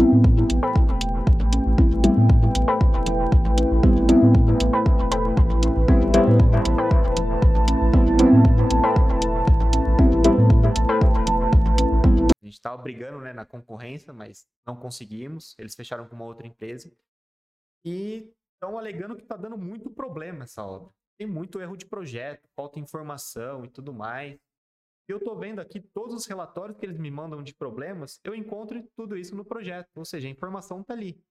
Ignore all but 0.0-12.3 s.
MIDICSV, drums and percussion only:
0, 0, Header, 1, 2, 480
1, 0, Start_track
1, 0, Key_signature, 0, "minor"
1, 0, Tempo, 512821
1, 1189, Time_signature, 4, 2, 24, 8
1, 11536, End_track
2, 0, Start_track
2, 0, Title_t, "Drums"
2, 228, Note_on_c, 9, 36, 120
2, 322, Note_off_c, 9, 36, 0
2, 467, Note_on_c, 9, 42, 88
2, 560, Note_off_c, 9, 42, 0
2, 708, Note_on_c, 9, 36, 103
2, 801, Note_off_c, 9, 36, 0
2, 946, Note_on_c, 9, 42, 86
2, 1040, Note_off_c, 9, 42, 0
2, 1188, Note_on_c, 9, 36, 127
2, 1282, Note_off_c, 9, 36, 0
2, 1309, Note_on_c, 9, 64, 96
2, 1402, Note_off_c, 9, 64, 0
2, 1427, Note_on_c, 9, 42, 84
2, 1427, Note_on_c, 9, 63, 82
2, 1520, Note_off_c, 9, 63, 0
2, 1521, Note_off_c, 9, 42, 0
2, 1668, Note_on_c, 9, 36, 112
2, 1762, Note_off_c, 9, 36, 0
2, 1908, Note_on_c, 9, 42, 86
2, 1908, Note_on_c, 9, 64, 80
2, 2001, Note_off_c, 9, 64, 0
2, 2002, Note_off_c, 9, 42, 0
2, 2148, Note_on_c, 9, 36, 126
2, 2242, Note_off_c, 9, 36, 0
2, 2388, Note_on_c, 9, 42, 88
2, 2481, Note_off_c, 9, 42, 0
2, 2628, Note_on_c, 9, 36, 104
2, 2722, Note_off_c, 9, 36, 0
2, 2867, Note_on_c, 9, 42, 90
2, 2868, Note_on_c, 9, 64, 94
2, 2961, Note_off_c, 9, 42, 0
2, 2961, Note_off_c, 9, 64, 0
2, 3108, Note_on_c, 9, 36, 126
2, 3202, Note_off_c, 9, 36, 0
2, 3230, Note_on_c, 9, 64, 94
2, 3323, Note_off_c, 9, 64, 0
2, 3348, Note_on_c, 9, 42, 88
2, 3348, Note_on_c, 9, 63, 83
2, 3441, Note_off_c, 9, 42, 0
2, 3442, Note_off_c, 9, 63, 0
2, 3589, Note_on_c, 9, 36, 112
2, 3682, Note_off_c, 9, 36, 0
2, 3827, Note_on_c, 9, 64, 81
2, 3828, Note_on_c, 9, 42, 87
2, 3921, Note_off_c, 9, 64, 0
2, 3922, Note_off_c, 9, 42, 0
2, 4068, Note_on_c, 9, 36, 122
2, 4162, Note_off_c, 9, 36, 0
2, 4308, Note_on_c, 9, 42, 87
2, 4402, Note_off_c, 9, 42, 0
2, 4548, Note_on_c, 9, 36, 100
2, 4642, Note_off_c, 9, 36, 0
2, 4788, Note_on_c, 9, 42, 85
2, 4882, Note_off_c, 9, 42, 0
2, 5028, Note_on_c, 9, 36, 120
2, 5122, Note_off_c, 9, 36, 0
2, 5149, Note_on_c, 9, 64, 89
2, 5242, Note_off_c, 9, 64, 0
2, 5266, Note_on_c, 9, 63, 81
2, 5268, Note_on_c, 9, 42, 82
2, 5360, Note_off_c, 9, 63, 0
2, 5361, Note_off_c, 9, 42, 0
2, 5508, Note_on_c, 9, 36, 105
2, 5601, Note_off_c, 9, 36, 0
2, 5746, Note_on_c, 9, 64, 80
2, 5747, Note_on_c, 9, 42, 84
2, 5839, Note_off_c, 9, 64, 0
2, 5841, Note_off_c, 9, 42, 0
2, 5987, Note_on_c, 9, 36, 116
2, 6081, Note_off_c, 9, 36, 0
2, 6228, Note_on_c, 9, 42, 81
2, 6321, Note_off_c, 9, 42, 0
2, 6467, Note_on_c, 9, 36, 97
2, 6561, Note_off_c, 9, 36, 0
2, 6707, Note_on_c, 9, 42, 83
2, 6707, Note_on_c, 9, 64, 91
2, 6800, Note_off_c, 9, 42, 0
2, 6801, Note_off_c, 9, 64, 0
2, 6947, Note_on_c, 9, 36, 118
2, 7041, Note_off_c, 9, 36, 0
2, 7068, Note_on_c, 9, 64, 87
2, 7161, Note_off_c, 9, 64, 0
2, 7187, Note_on_c, 9, 42, 84
2, 7187, Note_on_c, 9, 63, 78
2, 7280, Note_off_c, 9, 42, 0
2, 7281, Note_off_c, 9, 63, 0
2, 7427, Note_on_c, 9, 36, 104
2, 7521, Note_off_c, 9, 36, 0
2, 7666, Note_on_c, 9, 42, 81
2, 7667, Note_on_c, 9, 64, 78
2, 7760, Note_off_c, 9, 42, 0
2, 7761, Note_off_c, 9, 64, 0
2, 7907, Note_on_c, 9, 36, 118
2, 8001, Note_off_c, 9, 36, 0
2, 8147, Note_on_c, 9, 42, 82
2, 8241, Note_off_c, 9, 42, 0
2, 8388, Note_on_c, 9, 36, 100
2, 8481, Note_off_c, 9, 36, 0
2, 8627, Note_on_c, 9, 42, 80
2, 8721, Note_off_c, 9, 42, 0
2, 8868, Note_on_c, 9, 36, 115
2, 8962, Note_off_c, 9, 36, 0
2, 8989, Note_on_c, 9, 64, 92
2, 9083, Note_off_c, 9, 64, 0
2, 9108, Note_on_c, 9, 42, 81
2, 9108, Note_on_c, 9, 63, 77
2, 9201, Note_off_c, 9, 42, 0
2, 9202, Note_off_c, 9, 63, 0
2, 9348, Note_on_c, 9, 36, 98
2, 9442, Note_off_c, 9, 36, 0
2, 9588, Note_on_c, 9, 42, 78
2, 9588, Note_on_c, 9, 64, 80
2, 9682, Note_off_c, 9, 42, 0
2, 9682, Note_off_c, 9, 64, 0
2, 9829, Note_on_c, 9, 36, 109
2, 9922, Note_off_c, 9, 36, 0
2, 10068, Note_on_c, 9, 42, 83
2, 10162, Note_off_c, 9, 42, 0
2, 10309, Note_on_c, 9, 36, 97
2, 10403, Note_off_c, 9, 36, 0
2, 10548, Note_on_c, 9, 42, 80
2, 10549, Note_on_c, 9, 64, 93
2, 10642, Note_off_c, 9, 42, 0
2, 10642, Note_off_c, 9, 64, 0
2, 10789, Note_on_c, 9, 36, 121
2, 10883, Note_off_c, 9, 36, 0
2, 10911, Note_on_c, 9, 64, 93
2, 11004, Note_off_c, 9, 64, 0
2, 11028, Note_on_c, 9, 42, 84
2, 11028, Note_on_c, 9, 63, 80
2, 11121, Note_off_c, 9, 42, 0
2, 11122, Note_off_c, 9, 63, 0
2, 11269, Note_on_c, 9, 36, 101
2, 11362, Note_off_c, 9, 36, 0
2, 11507, Note_on_c, 9, 42, 81
2, 11536, Note_off_c, 9, 42, 0
2, 11536, End_track
0, 0, End_of_file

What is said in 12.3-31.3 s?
A gente estava brigando né, na concorrência, mas não conseguimos. Eles fecharam com uma outra empresa. E estão alegando que está dando muito problema essa obra. Tem muito erro de projeto, falta informação e tudo mais eu estou vendo aqui todos os relatórios que eles me mandam de problemas, eu encontro tudo isso no projeto. Ou seja, a informação está ali.